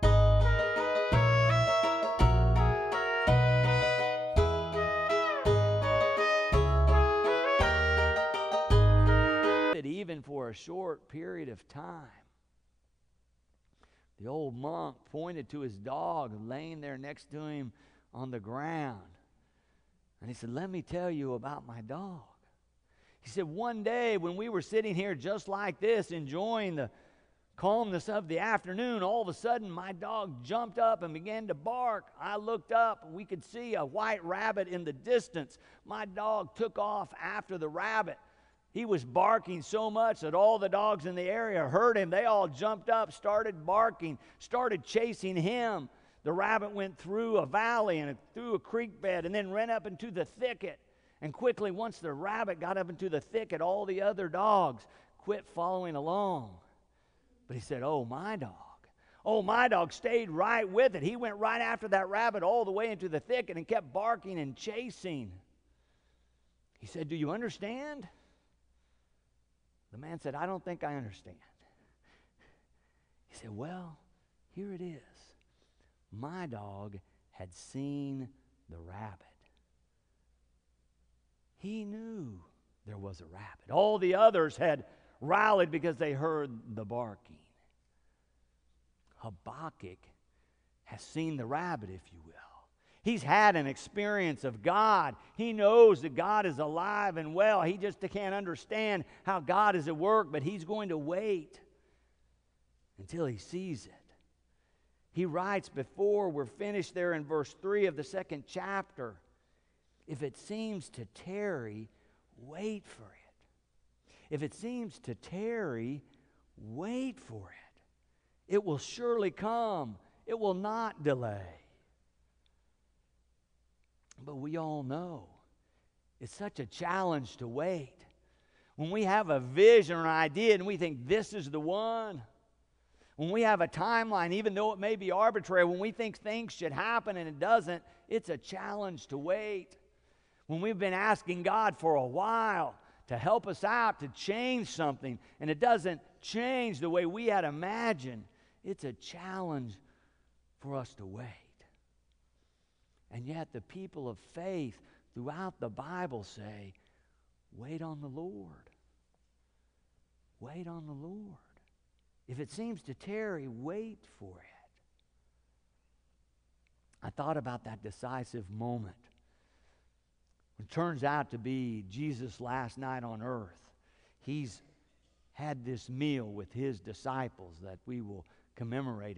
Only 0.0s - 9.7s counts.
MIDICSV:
0, 0, Header, 1, 5, 480
1, 0, Start_track
1, 0, Key_signature, 5, "minor"
1, 0, Tempo, 361446
1, 53, Time_signature, 3, 2, 24, 8
1, 12925, End_track
2, 0, Start_track
2, 0, Title_t, "Cavaquinho"
2, 0, Program_c, 0, 24
2, 36, Note_on_c, 0, 63, 82
2, 41, Note_on_c, 0, 71, 86
2, 43, Note_on_c, 0, 68, 80
2, 57, Note_on_c, 0, 75, 77
2, 509, Note_off_c, 0, 63, 0
2, 525, Note_on_c, 0, 63, 38
2, 526, Note_off_c, 0, 68, 0
2, 527, Note_off_c, 0, 71, 0
2, 537, Note_off_c, 0, 75, 0
2, 542, Note_on_c, 0, 68, 48
2, 543, Note_on_c, 0, 71, 57
2, 553, Note_on_c, 0, 75, 61
2, 763, Note_off_c, 0, 75, 0
2, 775, Note_off_c, 0, 71, 0
2, 779, Note_on_c, 0, 75, 39
2, 785, Note_off_c, 0, 63, 0
2, 786, Note_off_c, 0, 68, 0
2, 791, Note_on_c, 0, 71, 43
2, 801, Note_on_c, 0, 68, 35
2, 1004, Note_off_c, 0, 68, 0
2, 1008, Note_on_c, 0, 63, 54
2, 1014, Note_off_c, 0, 75, 0
2, 1015, Note_off_c, 0, 71, 0
2, 1020, Note_on_c, 0, 68, 56
2, 1030, Note_on_c, 0, 75, 62
2, 1031, Note_on_c, 0, 71, 57
2, 1246, Note_off_c, 0, 75, 0
2, 1259, Note_off_c, 0, 71, 0
2, 1262, Note_on_c, 0, 75, 36
2, 1265, Note_off_c, 0, 68, 0
2, 1268, Note_off_c, 0, 63, 0
2, 1275, Note_on_c, 0, 71, 43
2, 1281, Note_on_c, 0, 68, 40
2, 1486, Note_on_c, 0, 64, 63
2, 1490, Note_off_c, 0, 68, 0
2, 1492, Note_off_c, 0, 71, 0
2, 1496, Note_on_c, 0, 70, 80
2, 1497, Note_off_c, 0, 75, 0
2, 1498, Note_on_c, 0, 73, 75
2, 1502, Note_on_c, 0, 76, 79
2, 1950, Note_off_c, 0, 64, 0
2, 1957, Note_off_c, 0, 70, 0
2, 1965, Note_off_c, 0, 73, 0
2, 1966, Note_on_c, 0, 64, 52
2, 1971, Note_off_c, 0, 76, 0
2, 1973, Note_on_c, 0, 70, 47
2, 1981, Note_on_c, 0, 73, 48
2, 1987, Note_on_c, 0, 76, 60
2, 2201, Note_off_c, 0, 76, 0
2, 2212, Note_off_c, 0, 73, 0
2, 2217, Note_on_c, 0, 76, 47
2, 2220, Note_off_c, 0, 70, 0
2, 2223, Note_off_c, 0, 64, 0
2, 2228, Note_on_c, 0, 73, 49
2, 2236, Note_on_c, 0, 70, 41
2, 2420, Note_off_c, 0, 70, 0
2, 2429, Note_off_c, 0, 73, 0
2, 2432, Note_on_c, 0, 64, 66
2, 2436, Note_off_c, 0, 76, 0
2, 2436, Note_on_c, 0, 70, 60
2, 2445, Note_on_c, 0, 73, 70
2, 2452, Note_on_c, 0, 76, 66
2, 2673, Note_off_c, 0, 76, 0
2, 2679, Note_off_c, 0, 73, 0
2, 2689, Note_on_c, 0, 76, 58
2, 2692, Note_off_c, 0, 64, 0
2, 2694, Note_off_c, 0, 70, 0
2, 2695, Note_on_c, 0, 73, 49
2, 2714, Note_on_c, 0, 70, 38
2, 2901, Note_off_c, 0, 70, 0
2, 2907, Note_on_c, 0, 66, 94
2, 2909, Note_off_c, 0, 73, 0
2, 2910, Note_off_c, 0, 76, 0
2, 2917, Note_on_c, 0, 70, 90
2, 2925, Note_on_c, 0, 73, 88
2, 2926, Note_on_c, 0, 76, 95
2, 3377, Note_off_c, 0, 66, 0
2, 3381, Note_off_c, 0, 70, 0
2, 3390, Note_off_c, 0, 73, 0
2, 3393, Note_on_c, 0, 66, 56
2, 3397, Note_on_c, 0, 70, 60
2, 3400, Note_off_c, 0, 76, 0
2, 3406, Note_on_c, 0, 73, 49
2, 3416, Note_on_c, 0, 76, 56
2, 3856, Note_off_c, 0, 66, 0
2, 3860, Note_off_c, 0, 70, 0
2, 3864, Note_off_c, 0, 73, 0
2, 3870, Note_off_c, 0, 76, 0
2, 3872, Note_on_c, 0, 66, 68
2, 3876, Note_on_c, 0, 70, 64
2, 3880, Note_on_c, 0, 73, 62
2, 3886, Note_on_c, 0, 76, 69
2, 4334, Note_off_c, 0, 66, 0
2, 4340, Note_off_c, 0, 70, 0
2, 4340, Note_on_c, 0, 63, 79
2, 4344, Note_off_c, 0, 76, 0
2, 4346, Note_on_c, 0, 71, 58
2, 4347, Note_off_c, 0, 73, 0
2, 4350, Note_on_c, 0, 78, 64
2, 4353, Note_on_c, 0, 75, 80
2, 4810, Note_off_c, 0, 63, 0
2, 4823, Note_off_c, 0, 78, 0
2, 4826, Note_on_c, 0, 63, 52
2, 4827, Note_off_c, 0, 71, 0
2, 4830, Note_off_c, 0, 75, 0
2, 4832, Note_on_c, 0, 71, 47
2, 4839, Note_on_c, 0, 78, 58
2, 4846, Note_on_c, 0, 75, 57
2, 5047, Note_off_c, 0, 78, 0
2, 5057, Note_off_c, 0, 75, 0
2, 5062, Note_on_c, 0, 78, 40
2, 5063, Note_off_c, 0, 71, 0
2, 5073, Note_on_c, 0, 75, 42
2, 5079, Note_on_c, 0, 71, 38
2, 5083, Note_off_c, 0, 63, 0
2, 5280, Note_off_c, 0, 71, 0
2, 5284, Note_off_c, 0, 75, 0
2, 5284, Note_on_c, 0, 63, 54
2, 5293, Note_off_c, 0, 78, 0
2, 5296, Note_on_c, 0, 71, 53
2, 5300, Note_on_c, 0, 75, 60
2, 5309, Note_on_c, 0, 78, 56
2, 5787, Note_off_c, 0, 63, 0
2, 5795, Note_off_c, 0, 75, 0
2, 5795, Note_on_c, 0, 64, 75
2, 5796, Note_off_c, 0, 71, 0
2, 5800, Note_off_c, 0, 78, 0
2, 5801, Note_on_c, 0, 68, 77
2, 5812, Note_on_c, 0, 71, 86
2, 5813, Note_on_c, 0, 76, 86
2, 6257, Note_off_c, 0, 64, 0
2, 6273, Note_off_c, 0, 71, 0
2, 6273, Note_on_c, 0, 64, 46
2, 6281, Note_off_c, 0, 68, 0
2, 6286, Note_on_c, 0, 68, 49
2, 6289, Note_on_c, 0, 71, 51
2, 6296, Note_off_c, 0, 76, 0
2, 6749, Note_off_c, 0, 64, 0
2, 6765, Note_on_c, 0, 64, 56
2, 6767, Note_off_c, 0, 71, 0
2, 6768, Note_off_c, 0, 68, 0
2, 6773, Note_on_c, 0, 68, 56
2, 6783, Note_on_c, 0, 71, 59
2, 6786, Note_on_c, 0, 76, 63
2, 7233, Note_off_c, 0, 64, 0
2, 7238, Note_off_c, 0, 71, 0
2, 7239, Note_on_c, 0, 63, 67
2, 7241, Note_off_c, 0, 68, 0
2, 7247, Note_on_c, 0, 68, 74
2, 7248, Note_off_c, 0, 76, 0
2, 7254, Note_on_c, 0, 71, 79
2, 7254, Note_on_c, 0, 75, 75
2, 7708, Note_off_c, 0, 63, 0
2, 7716, Note_off_c, 0, 68, 0
2, 7724, Note_off_c, 0, 71, 0
2, 7724, Note_on_c, 0, 63, 49
2, 7730, Note_off_c, 0, 75, 0
2, 7732, Note_on_c, 0, 68, 50
2, 7740, Note_on_c, 0, 71, 64
2, 7746, Note_on_c, 0, 75, 56
2, 7956, Note_off_c, 0, 75, 0
2, 7961, Note_off_c, 0, 71, 0
2, 7972, Note_on_c, 0, 75, 47
2, 7973, Note_off_c, 0, 68, 0
2, 7977, Note_on_c, 0, 71, 41
2, 7978, Note_off_c, 0, 63, 0
2, 7989, Note_on_c, 0, 68, 39
2, 8179, Note_off_c, 0, 68, 0
2, 8186, Note_on_c, 0, 63, 52
2, 8190, Note_off_c, 0, 71, 0
2, 8190, Note_off_c, 0, 75, 0
2, 8195, Note_on_c, 0, 68, 52
2, 8206, Note_on_c, 0, 71, 54
2, 8206, Note_on_c, 0, 75, 63
2, 8658, Note_off_c, 0, 68, 0
2, 8659, Note_off_c, 0, 63, 0
2, 8664, Note_on_c, 0, 64, 70
2, 8671, Note_off_c, 0, 71, 0
2, 8674, Note_off_c, 0, 75, 0
2, 8674, Note_on_c, 0, 68, 75
2, 8676, Note_on_c, 0, 73, 84
2, 8679, Note_on_c, 0, 76, 88
2, 9111, Note_off_c, 0, 64, 0
2, 9123, Note_off_c, 0, 68, 0
2, 9127, Note_on_c, 0, 64, 58
2, 9129, Note_off_c, 0, 73, 0
2, 9137, Note_off_c, 0, 76, 0
2, 9139, Note_on_c, 0, 68, 50
2, 9144, Note_on_c, 0, 73, 55
2, 9153, Note_on_c, 0, 76, 57
2, 9599, Note_off_c, 0, 64, 0
2, 9609, Note_off_c, 0, 68, 0
2, 9614, Note_on_c, 0, 64, 50
2, 9619, Note_off_c, 0, 73, 0
2, 9625, Note_on_c, 0, 68, 49
2, 9626, Note_off_c, 0, 76, 0
2, 9635, Note_on_c, 0, 73, 65
2, 9642, Note_on_c, 0, 76, 58
2, 10072, Note_off_c, 0, 64, 0
2, 10078, Note_on_c, 0, 67, 62
2, 10088, Note_off_c, 0, 73, 0
2, 10089, Note_off_c, 0, 68, 0
2, 10093, Note_on_c, 0, 75, 70
2, 10094, Note_on_c, 0, 70, 71
2, 10096, Note_off_c, 0, 76, 0
2, 10101, Note_on_c, 0, 79, 91
2, 10563, Note_off_c, 0, 67, 0
2, 10574, Note_off_c, 0, 70, 0
2, 10578, Note_off_c, 0, 75, 0
2, 10579, Note_on_c, 0, 67, 47
2, 10582, Note_off_c, 0, 79, 0
2, 10590, Note_on_c, 0, 70, 51
2, 10597, Note_on_c, 0, 75, 57
2, 10599, Note_on_c, 0, 79, 59
2, 10819, Note_off_c, 0, 79, 0
2, 10825, Note_off_c, 0, 75, 0
2, 10834, Note_off_c, 0, 67, 0
2, 10835, Note_on_c, 0, 79, 52
2, 10840, Note_off_c, 0, 70, 0
2, 10841, Note_on_c, 0, 75, 50
2, 10853, Note_on_c, 0, 70, 43
2, 11056, Note_off_c, 0, 70, 0
2, 11065, Note_off_c, 0, 75, 0
2, 11070, Note_off_c, 0, 79, 0
2, 11071, Note_on_c, 0, 67, 60
2, 11072, Note_on_c, 0, 70, 68
2, 11081, Note_on_c, 0, 75, 71
2, 11091, Note_on_c, 0, 79, 59
2, 11291, Note_off_c, 0, 79, 0
2, 11307, Note_on_c, 0, 79, 48
2, 11311, Note_off_c, 0, 70, 0
2, 11311, Note_off_c, 0, 75, 0
2, 11326, Note_off_c, 0, 67, 0
2, 11327, Note_on_c, 0, 70, 40
2, 11327, Note_on_c, 0, 75, 48
2, 11545, Note_off_c, 0, 75, 0
2, 11553, Note_off_c, 0, 79, 0
2, 11555, Note_on_c, 0, 68, 72
2, 11559, Note_off_c, 0, 70, 0
2, 11561, Note_on_c, 0, 75, 86
2, 11564, Note_on_c, 0, 71, 82
2, 11575, Note_on_c, 0, 80, 93
2, 12012, Note_off_c, 0, 68, 0
2, 12022, Note_off_c, 0, 71, 0
2, 12028, Note_on_c, 0, 68, 51
2, 12029, Note_off_c, 0, 75, 0
2, 12033, Note_off_c, 0, 80, 0
2, 12045, Note_on_c, 0, 75, 50
2, 12049, Note_on_c, 0, 80, 52
2, 12506, Note_off_c, 0, 68, 0
2, 12518, Note_off_c, 0, 75, 0
2, 12522, Note_on_c, 0, 68, 56
2, 12530, Note_off_c, 0, 80, 0
2, 12532, Note_on_c, 0, 71, 59
2, 12534, Note_on_c, 0, 75, 58
2, 12545, Note_on_c, 0, 80, 59
2, 12925, Note_off_c, 0, 68, 0
2, 12925, Note_off_c, 0, 71, 0
2, 12925, Note_off_c, 0, 75, 0
2, 12925, Note_off_c, 0, 80, 0
2, 12925, End_track
3, 0, Start_track
3, 0, Title_t, "Trumpet"
3, 0, Program_c, 1, 56
3, 588, Note_on_c, 1, 70, 74
3, 1064, Note_on_c, 1, 71, 79
3, 1084, Note_off_c, 1, 70, 0
3, 1513, Note_on_c, 1, 73, 98
3, 1533, Note_off_c, 1, 71, 0
3, 1990, Note_on_c, 1, 76, 103
3, 2010, Note_off_c, 1, 73, 0
3, 2708, Note_off_c, 1, 76, 0
3, 3435, Note_on_c, 1, 68, 74
3, 3864, Note_off_c, 1, 68, 0
3, 3901, Note_on_c, 1, 70, 85
3, 4361, Note_on_c, 1, 71, 102
3, 4381, Note_off_c, 1, 70, 0
3, 4840, Note_off_c, 1, 71, 0
3, 4875, Note_on_c, 1, 71, 98
3, 5540, Note_off_c, 1, 71, 0
3, 6318, Note_on_c, 1, 75, 73
3, 6752, Note_off_c, 1, 75, 0
3, 6760, Note_on_c, 1, 76, 81
3, 7216, Note_off_c, 1, 76, 0
3, 7732, Note_on_c, 1, 73, 76
3, 8176, Note_off_c, 1, 73, 0
3, 8203, Note_on_c, 1, 75, 93
3, 8647, Note_off_c, 1, 75, 0
3, 9196, Note_on_c, 1, 68, 91
3, 9659, Note_on_c, 1, 71, 81
3, 9679, Note_off_c, 1, 68, 0
3, 9891, Note_on_c, 1, 73, 97
3, 9910, Note_off_c, 1, 71, 0
3, 10119, Note_on_c, 1, 70, 91
3, 10139, Note_off_c, 1, 73, 0
3, 11080, Note_off_c, 1, 70, 0
3, 12059, Note_on_c, 1, 70, 78
3, 12558, Note_on_c, 1, 71, 75
3, 12577, Note_off_c, 1, 70, 0
3, 12925, Note_off_c, 1, 71, 0
3, 12925, End_track
4, 0, Start_track
4, 0, Title_t, "Trumpet"
4, 0, Program_c, 2, 56
4, 11598, Note_on_c, 2, 63, 76
4, 12925, Note_off_c, 2, 63, 0
4, 12925, End_track
5, 0, Start_track
5, 0, Title_t, "Upright bass"
5, 0, Program_c, 3, 32
5, 33, Note_on_c, 3, 32, 76
5, 672, Note_off_c, 3, 32, 0
5, 1486, Note_on_c, 3, 34, 88
5, 2112, Note_off_c, 3, 34, 0
5, 2928, Note_on_c, 3, 34, 97
5, 3547, Note_off_c, 3, 34, 0
5, 4350, Note_on_c, 3, 35, 79
5, 4978, Note_off_c, 3, 35, 0
5, 5792, Note_on_c, 3, 40, 81
5, 6427, Note_off_c, 3, 40, 0
5, 7243, Note_on_c, 3, 32, 67
5, 7868, Note_off_c, 3, 32, 0
5, 8661, Note_on_c, 3, 37, 84
5, 9282, Note_off_c, 3, 37, 0
5, 10092, Note_on_c, 3, 39, 77
5, 10725, Note_off_c, 3, 39, 0
5, 11557, Note_on_c, 3, 32, 82
5, 12189, Note_off_c, 3, 32, 0
5, 12925, End_track
0, 0, End_of_file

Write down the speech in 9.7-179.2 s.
it even for a short period of time? The old monk pointed to his dog laying there next to him on the ground. And he said, Let me tell you about my dog. He said, One day when we were sitting here just like this, enjoying the calmness of the afternoon, all of a sudden my dog jumped up and began to bark. I looked up, and we could see a white rabbit in the distance. My dog took off after the rabbit. He was barking so much that all the dogs in the area heard him. They all jumped up, started barking, started chasing him. The rabbit went through a valley and through a creek bed and then ran up into the thicket. And quickly, once the rabbit got up into the thicket, all the other dogs quit following along. But he said, Oh, my dog. Oh, my dog stayed right with it. He went right after that rabbit all the way into the thicket and kept barking and chasing. He said, Do you understand? The man said, I don't think I understand. He said, Well, here it is. My dog had seen the rabbit. He knew there was a rabbit. All the others had rallied because they heard the barking. Habakkuk has seen the rabbit, if you will. He's had an experience of God. He knows that God is alive and well. He just can't understand how God is at work, but he's going to wait. until he sees it. He writes before we're finished there in verse 3 of the second chapter if it seems to tarry, wait for it. If it seems to tarry, wait for it. It will surely come, it will not delay. But we all know it's such a challenge to wait. When we have a vision or an idea and we think this is the one, when we have a timeline, even though it may be arbitrary, when we think things should happen and it doesn't, it's a challenge to wait. When we've been asking God for a while to help us out, to change something, and it doesn't change the way we had imagined, it's a challenge for us to wait. And yet, the people of faith throughout the Bible say, wait on the Lord. Wait on the Lord. If it seems to tarry, wait for it. I thought about that decisive moment. It turns out to be Jesus' last night on earth. He's had this meal with his disciples that we will commemorate